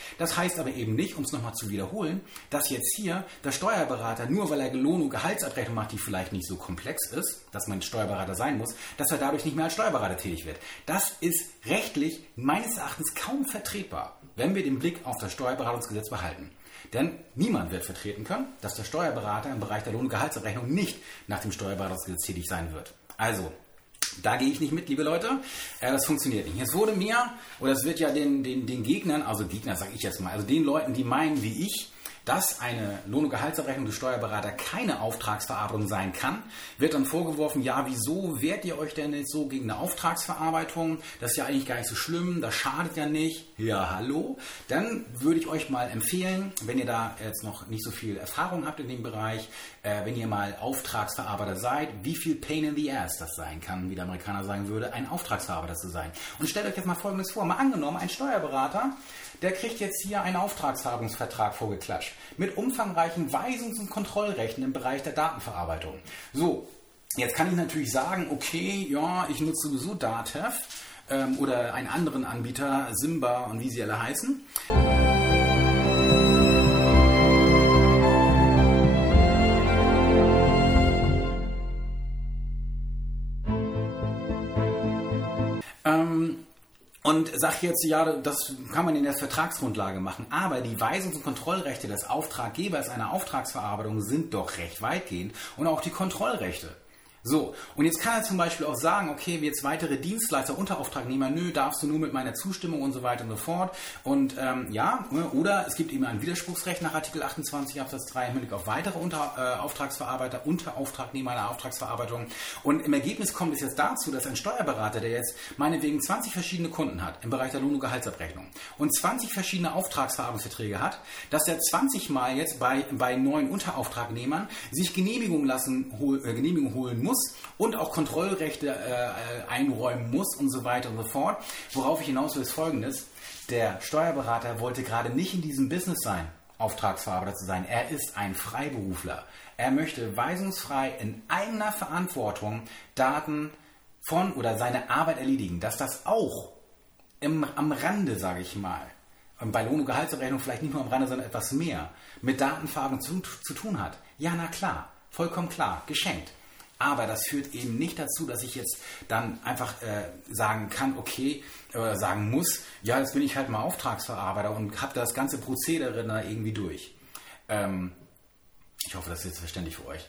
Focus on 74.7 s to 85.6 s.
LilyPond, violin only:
\new Staff \with { instrumentName = "Violin" } { \time 4/4 \key a \minor \tempo 4 = 110 g''2 e'''2 | c'''2 a''4 g''8 e''8 | f''4 g''4 f''2 | r1 |
r1 | }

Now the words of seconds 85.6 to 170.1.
Ähm, und sag jetzt, ja, das kann man in der Vertragsgrundlage machen. Aber die Weisungs- und Kontrollrechte des Auftraggebers einer Auftragsverarbeitung sind doch recht weitgehend und auch die Kontrollrechte. So, und jetzt kann er zum Beispiel auch sagen, okay, jetzt weitere Dienstleister, Unterauftragnehmer, nö, darfst du nur mit meiner Zustimmung und so weiter und so fort. Und ähm, ja, ne, oder es gibt eben ein Widerspruchsrecht nach Artikel 28 Absatz 3 im Hinblick auf weitere Unterauftragsverarbeiter, äh, Unterauftragnehmer einer Auftragsverarbeitung. Und im Ergebnis kommt es jetzt dazu, dass ein Steuerberater, der jetzt meinetwegen 20 verschiedene Kunden hat im Bereich der Lohn- und Gehaltsabrechnung und 20 verschiedene Auftragsverarbeitungsverträge hat, dass er 20 Mal jetzt bei, bei neuen Unterauftragnehmern sich Genehmigung lassen, hol, äh, Genehmigung holen muss muss und auch Kontrollrechte äh, einräumen muss und so weiter und so fort. Worauf ich hinaus will, ist folgendes. Der Steuerberater wollte gerade nicht in diesem Business sein, Auftragsverarbeiter zu sein. Er ist ein Freiberufler. Er möchte weisungsfrei in eigener Verantwortung Daten von oder seine Arbeit erledigen. Dass das auch im, am Rande, sage ich mal, bei Lohn- und Gehaltsabrechnung vielleicht nicht nur am Rande, sondern etwas mehr, mit Datenverarbeitung zu, zu tun hat. Ja, na klar, vollkommen klar, geschenkt. Aber das führt eben nicht dazu, dass ich jetzt dann einfach äh, sagen kann, okay, oder sagen muss, ja, jetzt bin ich halt mal Auftragsverarbeiter und habe das ganze Prozedere da irgendwie durch. Ähm, ich hoffe, das ist jetzt verständlich für euch.